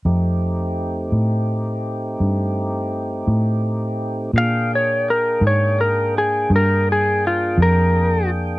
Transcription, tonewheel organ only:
X:1
M:12/8
L:1/8
Q:3/8=56
K:Fdor
V:1 name="Tonewheel organ"
[=A,CEG]12 | [B,DAg]12 |]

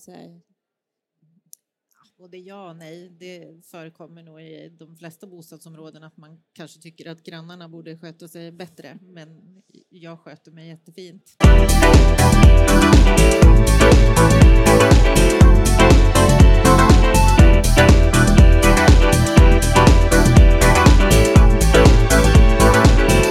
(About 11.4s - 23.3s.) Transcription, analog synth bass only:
X:1
M:4/4
L:1/16
Q:"Swing 16ths" 1/4=121
K:Em
V:1 name="Analog synth bass" clef=bass
E,,2 E,,, E,,, E,,2 E,,, E,,, E,,2 E,,, E,, E,, z A,,, z | A,,2 A,,, A,,, A,,2 A,,, A,,, A,,2 A,,, A,, A,, z F,,, z | F,,2 F,,, F,,, F,,2 F,,, F,,, F,,2 F,,,2 F,, z F,,,2 | E,,2 E,,, E,,, E,,2 E,,, E,,, E,,2 E,,, E,, E,, z E,,, z |
E,,2 E,,, E,,, E,,2 E,,, E,,, E,,2 E,,, E,, E,, z A,,, z | A,,2 A,,, A,,, A,,2 A,,, A,,, A,,2 A,,, A,, A,, z F,,, z |]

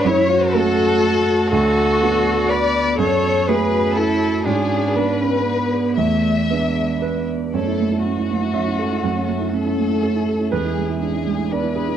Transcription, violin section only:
X:1
M:3/4
L:1/8
Q:1/4=121
K:F#m
V:1 name="Violin section"
c2 A4 | F4 d2 | c2 B2 A2 | G2 B4 |
e4- e z | A2 F4- | F2 A4 | G2 G2 B2 |]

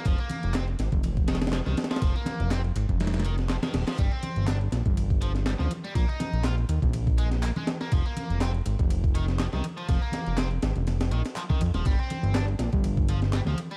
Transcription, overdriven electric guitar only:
X:1
M:4/4
L:1/16
Q:"Swing 16ths" 1/4=122
K:Fdor
V:1 name="Overdriven electric guitar" clef=bass
F, B,3 C z4 z E, z F, E, z F, | F, B,3 C z4 z E, z F, E, z F, | G, C3 D z4 z F, z G, F, z G, | B, E3 F z4 z A, z B, A, z B, |
F, B,3 C z4 z E, z F, E, z F, | F, B,3 C z4 z E, z F, E, z F, | G, C3 D z4 z F, z G, F, z G, |]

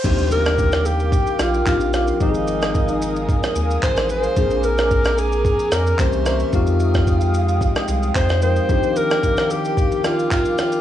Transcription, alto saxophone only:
X:1
M:4/4
L:1/8
Q:"Swing 16ths" 1/4=111
K:Eb
V:1 name="Alto saxophone"
c B2 G2 F F F | E4- E z c c- | c B2 A2 B c c | F4- F z c c- |
c B2 G2 F F F |]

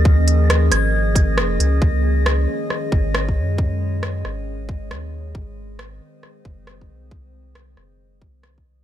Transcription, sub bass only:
X:1
M:4/4
L:1/8
Q:"Swing 16ths" 1/4=136
K:Db
V:1 name="Sub bass" clef=bass
E,,3 A,,,3 F,,, D,, | D,,3 z2 A,,,2 G,,- | G,,3 A,,,3 E,,2 | A,,,3 z2 G,,,2 C,,- |
C,,3 G,,,2 C,,3 |]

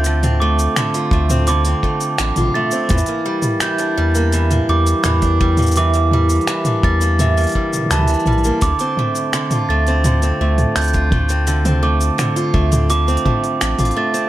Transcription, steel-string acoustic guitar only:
X:1
M:4/4
L:1/16
Q:1/4=84
K:Dm
V:1 name="Steel-string acoustic guitar"
[D,A,CF] C A,2 D, F A, C D, C A,2 D, F A, C | E, B, G,2 E, D G, B, E, B, G,2 E, D G, B, | E, B, G,2 E, D G, B, E, B, G,2 E, D G, B, | D, C A,2 D, F A, C D, C A,2 D, F A, C |
D, C A,2 D, F A, C D, C A,2 D, F A, C |]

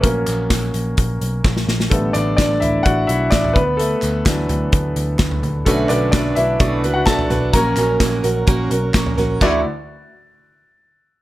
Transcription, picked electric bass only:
X:1
M:4/4
L:1/8
Q:1/4=128
K:F#phr
V:1 name="Picked electric bass" clef=bass
^A,,, A,,, A,,, A,,, A,,, B,,, A,,, A,,, | A,,, A,,, A,,, A,,, A,,, B,,, A,,, D,,- | D,, D,, D,, D,, D,, D,, D,, D,, | B,,, B,,, B,,, B,,, B,,, C,, B,,, B,,, |
^A,,, A,,, A,,, A,,, A,,, B,,, A,,, A,,, | D,, z6 z |]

